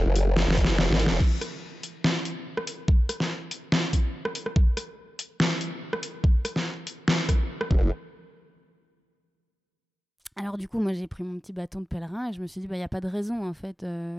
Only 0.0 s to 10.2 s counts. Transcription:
0.06 0.46 F#1 loud
0.16 closed hi-hat medium
0.37 snare medium
0.48 0.88 F#1 loud
0.48 snare medium
0.57 kick medium
0.57 closed hi-hat medium
0.65 snare medium
0.78 snare medium
0.90 1.09 G#1 loud
0.90 snare loud
0.99 open hi-hat loud
1.06 snare loud
1.10 1.19 E1 loud
1.20 kick loud
1.20 crash medium
1.41 cross-stick medium
1.41 closed hi-hat medium
1.83 closed hi-hat medium
2.04 snare loud
2.25 closed hi-hat medium
2.57 cross-stick medium
2.67 open hi-hat medium
2.88 kick loud
3.09 cross-stick medium
3.09 closed hi-hat medium
3.20 snare soft
3.51 closed hi-hat medium
3.72 snare loud
3.93 kick medium
3.93 closed hi-hat medium
4.25 cross-stick medium
4.35 open hi-hat medium
4.46 cross-stick medium
4.56 kick loud
4.77 cross-stick soft
4.77 closed hi-hat medium
5.19 closed hi-hat medium
5.40 snare loud
5.61 closed hi-hat medium
5.93 cross-stick medium
6.03 open hi-hat medium
6.24 kick loud
6.45 cross-stick medium
6.45 closed hi-hat medium
6.56 snare soft
6.87 closed hi-hat medium
7.08 snare loud
7.29 kick medium
7.29 cross-stick medium
7.29 closed hi-hat medium
7.61 cross-stick medium
7.71 7.90 F#1 loud
7.71 kick loud

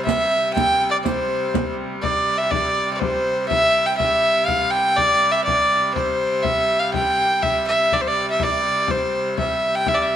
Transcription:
0.00 2.01 C3 medium
0.00 2.02 G3 medium
0.05 0.52 E5 medium
0.05 riq medium
0.05 frame drum medium
0.32 frame drum soft
0.54 0.89 G5 loud
0.54 riq medium
0.54 frame drum medium
0.81 riq soft
0.91 0.97 D5 medium
1.04 1.74 C5 medium
1.04 riq medium
1.04 frame drum medium
1.54 riq medium
1.54 frame drum medium
1.79 frame drum soft
2.01 7.90 C3 medium
2.01 7.90 G3 medium
2.01 2.39 D5 medium
2.01 frame drum medium
2.28 frame drum soft
2.38 2.52 E5 medium
2.51 2.93 D5 medium
2.51 frame drum medium
2.93 3.01 D5 medium
3.00 3.48 C5 medium
3.00 frame drum medium
3.48 3.88 E5 loud
3.48 frame drum medium
3.75 frame drum soft
3.86 3.97 G5 medium
3.97 4.48 E5 loud
3.97 frame drum medium
4.46 4.72 F5 medium
4.46 frame drum medium
4.71 4.98 G5 medium
4.96 5.33 D5 loud
4.96 frame drum medium
5.22 frame drum soft
5.32 5.43 E5 medium
5.44 5.90 D5 medium
5.44 frame drum medium
5.94 6.45 C5 medium
5.94 frame drum medium
6.43 6.81 E5 medium
6.43 frame drum medium
6.80 6.92 F5 medium
6.94 7.44 G5 loud
6.94 frame drum medium
7.19 frame drum soft
7.42 7.66 E5 medium
7.42 frame drum medium
7.67 7.95 E5 medium
7.67 frame drum soft
7.90 10.15 C3 medium
7.90 10.15 G3 medium
7.90 8.03 D5 medium
7.90 frame drum medium
8.01 8.09 C5 medium
8.08 8.29 D5 medium
8.17 frame drum soft
8.30 8.45 E5 medium
8.40 8.92 D5 medium
8.40 frame drum medium
8.88 9.38 C5 medium
8.88 frame drum medium
9.38 9.76 E5 medium
9.38 frame drum medium
9.62 frame drum soft
9.75 9.90 G5 medium
9.86 9.96 E5 medium
9.86 frame drum medium
9.95 10.04 D5 medium
10.03 10.15 E5 medium

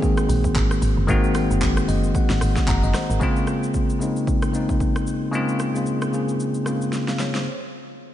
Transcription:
0.00 1.07 D#3 loud
0.00 1.08 G#3 loud
0.00 1.09 A#3 loud
0.00 1.10 C4 loud
0.00 1.11 F#4 loud
0.00 0.77 G#4 loud
0.00 kick loud
0.00 shaker medium
0.17 cross-stick loud
0.17 shaker medium
0.29 0.54 A#1 loud
0.29 open hi-hat medium
0.29 shaker loud
0.44 kick loud
0.44 shaker medium
0.56 0.81 G#1 loud
0.56 kick loud
0.56 clap medium
0.56 shaker medium
0.71 cross-stick loud
0.71 shaker medium
0.82 0.97 G#1 medium
0.82 open hi-hat medium
0.82 shaker medium
0.97 1.08 F#1 medium
1.07 1.48 G#1 loud
1.07 1.94 D#3 loud
1.07 1.94 G#3 loud
1.07 1.95 A#3 loud
1.07 1.95 C4 loud
1.07 1.95 F#4 loud
1.07 kick loud
1.07 shaker medium
1.24 shaker soft
1.35 cross-stick loud
1.35 open hi-hat medium
1.35 shaker medium
1.50 1.86 F#1 medium
1.50 shaker medium
1.61 kick medium
1.61 clap loud
1.61 shaker medium
1.77 cross-stick loud
1.77 shaker medium
1.88 2.13 F#1 medium
1.88 2.13 D#5 medium
1.88 open hi-hat medium
1.88 shaker medium
2.04 shaker medium
2.15 2.40 F#5 medium
2.15 kick loud
2.15 shaker medium
2.30 2.41 G#1 medium
2.30 snare medium
2.30 shaker medium
2.41 2.56 G#1 medium
2.41 cross-stick loud
2.41 open hi-hat medium
2.41 shaker loud
2.56 kick loud
2.56 snare medium
2.56 shaker medium
2.68 2.82 F#1 loud
2.68 2.83 F#5 medium
2.68 3.17 A#5 medium
2.68 kick loud
2.68 clap medium
2.68 shaker medium
2.83 2.94 F#1 medium
2.83 2.94 D#5 medium
2.83 shaker medium
2.94 3.09 C5 medium
2.94 cross-stick loud
2.94 snare medium
2.94 open hi-hat medium
2.94 shaker medium
3.10 3.20 G#1 loud
3.10 3.35 A#4 medium
3.10 shaker medium
3.19 3.86 C#3 loud
3.19 3.86 G#3 loud
3.19 3.87 A#3 loud
3.19 3.87 C4 loud
3.19 3.88 F4 loud
3.19 kick loud
3.19 shaker medium
3.36 shaker soft
3.47 cross-stick medium
3.47 shaker medium
3.63 shaker medium
3.74 kick medium
3.74 shaker medium
3.90 shaker medium
3.99 4.44 C#3 medium
3.99 4.45 G#3 medium
3.99 4.45 A#3 medium
3.99 4.45 C4 medium
3.99 4.46 D#4 medium
3.99 shaker medium
4.16 shaker soft
4.27 kick loud
4.27 shaker medium
4.42 cross-stick loud
4.42 shaker medium
4.52 5.18 C#3 medium
4.52 5.19 G#3 medium
4.52 5.19 A#3 medium
4.52 5.20 C4 medium
4.52 5.20 D#4 medium
4.52 shaker medium
4.69 kick medium
4.69 shaker medium
4.80 kick medium
4.80 shaker medium
4.96 cross-stick loud
4.96 shaker medium
5.07 shaker medium
5.32 5.65 C#3 loud
5.32 5.66 G#3 loud
5.32 5.66 A#3 loud
5.32 5.67 C4 loud
5.32 5.67 F4 loud
5.32 shaker medium
5.49 shaker soft
5.60 cross-stick medium
5.60 shaker medium
5.74 6.06 C#3 medium
5.74 6.06 G#3 medium
5.74 6.06 A#3 medium
5.74 6.07 C4 medium
5.74 6.07 F4 medium
5.74 shaker medium
5.86 shaker medium
6.02 cross-stick loud
6.02 shaker medium
6.12 6.56 C#3 medium
6.12 6.57 G#3 medium
6.12 6.57 A#3 medium
6.12 6.58 C4 medium
6.12 6.58 G#4 medium
6.12 shaker medium
6.29 shaker soft
6.40 shaker medium
6.54 shaker medium
6.65 7.31 C#3 medium
6.65 7.31 G#3 medium
6.65 7.32 A#3 medium
6.65 7.32 C4 medium
6.65 7.33 F4 medium
6.65 cross-stick medium
6.65 shaker medium
6.82 shaker medium
6.93 snare medium
6.93 shaker medium
7.08 7.19 F5 medium
7.08 snare medium
7.08 shaker soft
7.19 7.34 C#5 medium
7.19 snare medium
7.19 shaker medium
7.35 7.60 C5 medium
7.35 snare medium

